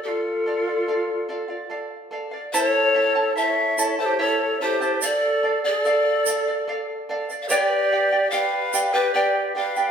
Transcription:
0.03 0.09 G4 medium
0.03 1.66 A4 medium
0.03 0.45 A4 medium
0.03 0.46 D5 medium
0.03 0.46 F5 medium
0.08 1.67 F4 medium
0.46 0.67 A4 medium
0.46 0.68 D5 medium
0.46 0.66 F5 medium
0.67 0.87 D5 soft
0.67 0.88 F5 soft
0.88 1.27 A4 medium
0.88 1.28 D5 medium
0.88 1.29 F5 medium
1.29 1.50 A4 medium
1.29 1.49 D5 medium
1.29 1.47 F5 medium
1.48 1.69 D5 soft
1.48 1.70 F5 medium
1.70 2.10 A4 medium
1.70 2.11 D5 medium
1.70 2.11 F5 medium
2.11 2.33 A4 medium
2.11 2.32 D5 medium
2.11 2.30 F5 medium
2.31 2.53 D5 soft
2.31 2.53 F5 medium
2.53 2.94 E4 medium
2.53 2.95 A4 medium
2.53 2.62 B4 medium
2.53 2.67 C5 loud
2.53 2.95 C#5 medium
2.53 2.93 E5 medium
2.53 2.95 A5 medium
2.53 shaker loud
2.61 3.34 A4 medium
2.67 3.32 C#5 loud
2.94 3.16 E4 medium
2.94 3.15 A4 medium
2.94 3.16 E5 medium
2.94 3.14 A5 medium
3.15 3.35 E4 soft
3.15 3.36 A4 soft
3.15 3.36 A5 medium
3.35 3.76 E4 medium
3.35 3.77 A4 medium
3.35 3.76 E5 medium
3.35 3.95 E5 loud
3.35 3.78 A5 medium
3.35 shaker soft
3.40 3.96 C#5 medium
3.77 3.99 E4 medium
3.77 3.98 A4 medium
3.77 3.98 E5 medium
3.77 3.98 A5 medium
3.77 shaker loud
3.99 4.18 E4 soft
3.99 4.18 A4 soft
3.99 4.07 A4 medium
3.99 4.22 C5 medium
3.99 4.19 A5 medium
4.06 4.24 G4 medium
4.19 4.60 E4 medium
4.19 4.61 A4 medium
4.19 4.62 A4 medium
4.19 4.61 C#5 medium
4.19 4.60 C#5 loud
4.19 4.60 E5 medium
4.19 4.61 A5 medium
4.61 4.81 E4 medium
4.61 5.01 G4 medium
4.61 4.81 A4 medium
4.61 5.00 C5 medium
4.61 4.82 E5 medium
4.61 4.80 A5 medium
4.81 5.01 E4 soft
4.81 5.00 A4 medium
4.81 5.02 A5 medium
4.81 shaker soft
5.02 5.42 A4 medium
5.02 5.61 A4 medium
5.02 5.43 D5 medium
5.02 5.60 D5 loud
5.02 5.44 F5 medium
5.02 shaker loud
5.43 5.64 A4 medium
5.43 5.65 D5 medium
5.43 5.63 F5 medium
5.64 5.81 G#4 medium
5.64 6.84 D5 loud
5.64 5.84 D5 soft
5.64 5.85 F5 medium
5.81 6.85 A4 medium
5.81 6.25 A4 medium
5.81 6.26 D5 medium
5.81 shaker soft
5.86 6.27 F5 medium
6.26 6.47 A4 medium
6.26 6.47 D5 medium
6.26 6.46 F5 medium
6.26 shaker loud
6.47 6.67 D5 soft
6.47 6.68 F5 medium
6.68 7.08 A4 medium
6.68 7.08 D5 medium
6.68 7.09 F5 medium
7.09 7.29 A4 medium
7.09 7.30 D5 medium
7.09 7.29 F5 medium
7.30 7.50 D5 medium
7.30 7.49 F5 medium
7.30 shaker soft
7.42 7.50 D5 medium
7.42 7.50 F5 medium
7.48 8.34 G4 medium
7.48 7.91 G4 loud
7.48 7.91 B4 medium
7.48 7.60 C#5 loud
7.48 7.91 D5 loud
7.48 7.90 F5 medium
7.48 7.92 G5 loud
7.48 shaker loud
7.60 8.32 D5 loud
7.92 8.12 G4 medium
7.92 8.12 D5 medium
7.92 8.12 F5 medium
7.92 8.11 G5 medium
8.12 8.31 G4 soft
8.12 8.32 D5 medium
8.12 8.33 G5 medium
8.31 8.72 G4 medium
8.31 8.38 C5 medium
8.31 8.73 D5 medium
8.31 8.95 F5 loud
8.31 8.72 F5 medium
8.31 8.73 G5 medium
8.31 shaker soft
8.37 8.95 B4 medium
8.73 8.94 G4 medium
8.73 8.94 D5 medium
8.73 8.94 F5 medium
8.73 8.93 G5 medium
8.73 shaker loud
8.93 9.15 G4 medium
8.93 9.14 G4 soft
8.93 9.15 B4 medium
8.93 9.14 D5 soft
8.93 9.14 G5 medium
9.14 9.54 G4 medium
9.14 9.55 G4 medium
9.14 9.56 B4 medium
9.14 9.55 D5 medium
9.14 9.54 F5 medium
9.14 9.55 G5 medium
9.55 9.76 G4 medium
9.55 9.91 B4 medium
9.55 9.76 D5 medium
9.55 9.76 F5 medium
9.55 9.91 F5 loud
9.55 9.76 G5 medium
9.76 9.91 G4 soft
9.76 9.91 D5 soft
9.76 9.91 G5 medium
9.76 shaker soft

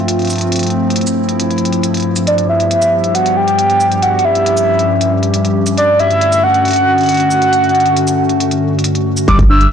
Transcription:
0.00 9.24 G2 medium
0.00 5.74 F3 medium
0.00 2.24 A3 medium
0.00 2.24 C4 medium
0.00 0.50 F4 medium
0.08 closed hi-hat medium
0.19 closed hi-hat soft
0.22 closed hi-hat soft
0.25 closed hi-hat soft
0.27 closed hi-hat soft
0.30 closed hi-hat soft
0.30 cabasa medium
0.33 closed hi-hat soft
0.36 closed hi-hat soft
0.38 closed hi-hat soft
0.41 closed hi-hat medium
0.52 2.25 E4 medium
0.52 closed hi-hat medium
0.56 closed hi-hat medium
0.59 closed hi-hat soft
0.63 closed hi-hat soft
0.67 closed hi-hat soft
0.70 closed hi-hat soft
0.90 closed hi-hat soft
0.96 closed hi-hat medium
1.01 closed hi-hat soft
1.07 cabasa medium
1.29 closed hi-hat soft
1.40 closed hi-hat medium
1.51 closed hi-hat soft
1.58 closed hi-hat soft
1.65 closed hi-hat soft
1.73 closed hi-hat soft
1.83 closed hi-hat medium
1.94 closed hi-hat soft
1.97 closed hi-hat soft
2.00 closed hi-hat soft
2.02 closed hi-hat soft
2.16 closed hi-hat soft
2.16 cabasa medium
2.27 5.74 G3 medium
2.27 4.01 B3 medium
2.27 5.74 G4 medium
2.27 2.47 D5 medium
2.27 closed hi-hat medium
2.38 closed hi-hat soft
2.49 3.16 E5 loud
2.60 closed hi-hat soft
2.71 closed hi-hat medium
2.82 closed hi-hat soft
2.82 cabasa medium
3.04 closed hi-hat soft
3.15 3.38 F#5 loud
3.15 closed hi-hat medium
3.26 closed hi-hat soft
3.37 4.04 G5 loud
3.48 closed hi-hat soft
3.59 closed hi-hat medium
3.70 closed hi-hat soft
3.80 cabasa medium
3.92 closed hi-hat soft
4.02 9.24 C#4 medium
4.02 4.26 F#5 loud
4.02 closed hi-hat medium
4.19 closed hi-hat soft
4.25 5.12 E5 medium
4.35 closed hi-hat soft
4.46 closed hi-hat medium
4.57 closed hi-hat soft
4.57 cabasa medium
4.79 closed hi-hat soft
5.01 closed hi-hat medium
5.23 closed hi-hat soft
5.34 closed hi-hat medium
5.45 closed hi-hat soft
5.67 closed hi-hat soft
5.67 cabasa medium
5.77 9.24 D3 medium
5.77 9.24 A3 medium
5.77 9.24 F#4 medium
5.77 6.01 D5 medium
5.77 closed hi-hat medium
5.99 6.45 E5 loud
5.99 closed hi-hat soft
6.11 closed hi-hat soft
6.21 closed hi-hat medium
6.32 closed hi-hat soft
6.32 cabasa medium
6.43 8.84 F#5 loud
6.54 closed hi-hat soft
6.65 closed hi-hat soft
6.68 closed hi-hat soft
6.71 closed hi-hat soft
6.73 closed hi-hat medium
6.76 closed hi-hat soft
6.98 closed hi-hat soft
7.01 closed hi-hat soft
7.03 closed hi-hat soft
7.06 closed hi-hat soft
7.09 closed hi-hat medium
7.12 closed hi-hat soft
7.14 closed hi-hat soft
7.17 closed hi-hat soft
7.20 closed hi-hat soft
7.31 cabasa medium
7.42 closed hi-hat soft
7.53 closed hi-hat medium
7.64 closed hi-hat soft
7.69 closed hi-hat soft
7.75 closed hi-hat soft
7.80 closed hi-hat soft
7.86 closed hi-hat soft
7.96 closed hi-hat medium
8.07 closed hi-hat soft
8.07 cabasa medium
8.29 closed hi-hat soft
8.40 closed hi-hat medium
8.51 closed hi-hat soft
8.79 closed hi-hat soft
8.84 closed hi-hat medium
8.95 closed hi-hat soft
9.17 cabasa medium
9.28 9.72 G1 medium
9.28 9.72 D3 medium
9.28 9.72 G3 medium
9.28 9.36 G3 loud
9.28 9.72 B3 medium
9.28 9.72 G4 medium
9.28 9.38 D6 loud
9.28 kick loud
9.28 closed hi-hat medium
9.39 kick loud
9.39 closed hi-hat soft
9.50 9.55 D4 medium
9.50 9.72 E6 loud
9.61 9.66 G3 medium
9.61 closed hi-hat medium

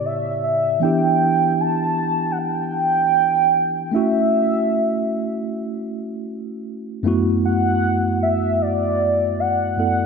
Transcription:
0.00 0.76 A2 medium
0.00 0.78 C#3 medium
0.00 0.77 B3 medium
0.00 0.78 E4 medium
0.00 0.79 G4 medium
0.05 0.43 E5 loud
0.44 0.79 E5 loud
0.80 3.88 E3 medium
0.80 3.89 B3 medium
0.80 3.90 D4 medium
0.80 3.90 E4 medium
0.80 1.62 G5 loud
0.85 3.91 G4 medium
1.60 2.33 A5 loud
2.32 2.40 F#5 medium
2.39 3.94 G5 loud
3.92 7.00 A3 medium
3.92 7.01 C#4 medium
3.92 7.02 E4 medium
3.92 5.46 E5 loud
3.96 7.02 F#4 medium
7.03 9.73 F#2 medium
7.03 9.73 A3 medium
7.03 9.74 B3 medium
7.03 9.74 E4 medium
7.08 9.75 F#4 medium
7.45 8.18 F#5 loud
8.23 8.63 E5 loud
8.62 9.41 D5 loud
9.40 9.78 F#5 loud
9.77 10.05 F#2 medium
9.77 10.05 A3 soft
9.77 10.05 B3 soft
9.77 10.05 E4 soft
9.77 10.05 A4 medium
9.77 10.05 F#5 loud

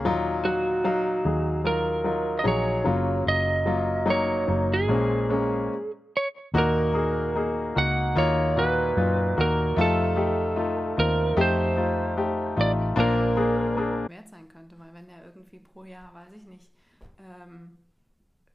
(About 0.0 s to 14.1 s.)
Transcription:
0.05 1.21 D#2 medium
0.05 1.21 A#2 medium
0.05 0.43 F#3 medium
0.05 0.43 D#4 medium
0.05 0.43 F4 loud
0.45 0.83 F#3 medium
0.45 0.83 D#4 medium
0.45 1.61 F#4 medium
0.45 0.83 F5 medium
0.84 1.22 F#3 medium
0.84 1.23 D#4 medium
0.84 1.23 F5 medium
1.25 2.41 D#2 medium
1.25 1.63 F#3 medium
1.25 1.63 D#4 medium
1.25 1.63 G#4 medium
1.64 2.02 F#3 medium
1.64 2.03 D#4 medium
1.64 2.03 F4 medium
1.64 2.41 A#4 medium
2.04 2.43 F#3 medium
2.04 2.43 D#4 medium
2.04 2.43 F4 medium
2.39 2.45 D#5 medium
2.44 2.82 A#1 medium
2.44 2.83 F#3 medium
2.44 2.83 D#4 medium
2.44 2.83 G#4 medium
2.44 3.23 C#5 medium
2.85 3.24 F#1 medium
2.85 4.03 C#3 medium
2.85 3.62 F#3 medium
2.85 3.62 A#3 medium
2.85 3.62 F4 medium
3.26 4.44 F#1 medium
3.26 4.10 D#5 medium
3.66 4.04 F#3 medium
3.66 4.05 A#3 medium
3.66 4.05 F4 medium
4.06 4.45 F#3 medium
4.06 4.46 A#3 medium
4.06 4.46 D#4 medium
4.10 4.72 C#5 medium
4.48 4.89 F#1 loud
4.48 4.87 F#3 medium
4.48 4.87 A#3 medium
4.48 4.87 D#4 medium
4.74 5.91 G#4 medium
4.88 5.67 A#1 medium
4.88 5.67 A#2 medium
4.88 5.68 F3 medium
4.88 5.28 G#3 medium
4.88 5.28 A#3 medium
4.88 5.28 C#4 medium
5.29 5.69 G#3 medium
5.29 5.69 A#3 medium
5.29 5.70 C#4 medium
6.17 6.27 C#5 medium
6.54 7.72 D#2 loud
6.54 7.72 A#2 medium
6.54 6.92 A#3 medium
6.54 6.93 D#4 medium
6.54 6.93 F#4 medium
6.58 7.82 A#4 medium
6.94 7.33 A#3 medium
6.94 7.33 D#4 medium
6.94 7.33 G#4 medium
7.36 7.74 A#3 medium
7.36 7.74 D#4 medium
7.36 7.74 G#4 medium
7.75 8.14 C#2 medium
7.75 8.14 A#3 medium
7.75 8.14 D#4 medium
7.75 8.14 F#4 medium
7.75 8.15 F#5 medium
8.16 8.93 D#2 medium
8.16 8.54 A#3 medium
8.16 8.55 D#4 medium
8.16 8.55 F4 loud
8.16 8.59 C#5 medium
8.56 8.95 A#2 medium
8.56 8.95 D#4 medium
8.56 8.96 F#4 medium
8.56 9.40 B4 medium
8.97 9.34 F#2 medium
8.97 9.35 A#2 medium
8.97 9.35 D#4 medium
8.97 9.36 F4 medium
9.37 9.75 D#2 medium
9.37 9.75 A#3 medium
9.37 9.76 D#4 medium
9.37 9.76 F#4 medium
9.37 9.80 A#4 medium
9.76 10.94 F2 loud
9.76 10.94 C3 medium
9.76 10.14 A3 medium
9.76 10.15 D#4 medium
9.76 10.16 F4 loud
9.81 10.99 A4 loud
10.16 10.55 A3 medium
10.16 10.55 D#4 medium
10.16 10.55 G4 medium
10.56 10.95 A3 medium
10.56 10.95 D#4 medium
10.56 10.96 F4 medium
10.97 11.35 D#2 medium
10.97 11.35 C4 medium
10.97 11.35 D#4 medium
10.97 11.36 F4 medium
10.97 11.40 A#4 medium
11.37 12.53 F2 medium
11.37 11.75 A3 medium
11.37 11.75 D#4 medium
11.37 11.75 G4 loud
11.41 12.63 C5 medium
11.76 12.15 A3 medium
11.76 12.15 D#4 medium
11.76 12.16 F4 medium
12.17 12.55 A3 medium
12.17 12.55 D#4 medium
12.17 12.56 G4 medium
12.56 12.95 A1 medium
12.56 12.95 A3 medium
12.56 12.95 D#4 medium
12.56 12.95 F4 medium
12.61 12.71 D5 medium
12.96 14.08 A#1 loud
12.96 14.08 A#2 medium
12.96 14.08 F3 medium
12.96 13.35 A#3 medium
12.96 13.35 D4 medium
12.96 13.35 F4 medium
13.00 14.08 A#4 medium
13.37 13.75 A#3 medium
13.37 13.76 D4 medium
13.37 13.76 G#4 medium
13.77 14.08 A#3 medium
13.77 14.08 D4 medium
13.77 14.08 G#4 medium

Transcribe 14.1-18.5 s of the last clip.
wert sein könnte, weil wenn der irgendwie pro Jahr, weiß ich nicht, ähm,